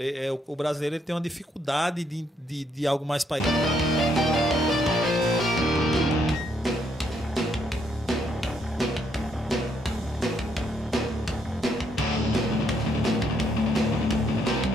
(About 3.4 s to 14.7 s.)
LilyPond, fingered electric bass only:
\new Staff \with { instrumentName = "Fingered electric bass" } { \clef bass \time 4/4 \key d \phrygian \tempo 4 = 168 ees,,8 ees,,8 ees,,8 ees,,8 ees,,4 ees,,8 c,8 | bes,,8 bes,,8 bes,,8 bes,,8 ees,,4 ees,,4 | d,,8 d,,8 c,4 d,,8 d,,8 a,,8 d,,8 | d,,4 d,,8 d,,8 d,,8 d,,8 c,4 |
d,,8 d,,8 c,4 d,,8 d,,8 a,,8 d,,8 | d,,4 d,,8 d,,8 d,,8 f,,8 g,,4 | d,,8 d,,8 c,4 d,,8 d,,8 a,,8 d,,8 | d,,4 d,,8 d,,8 d,,8 bes,,8 c,4 | }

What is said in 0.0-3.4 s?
É, é, o, o brasileiro ele tem uma dificuldade de, de, de algo mais para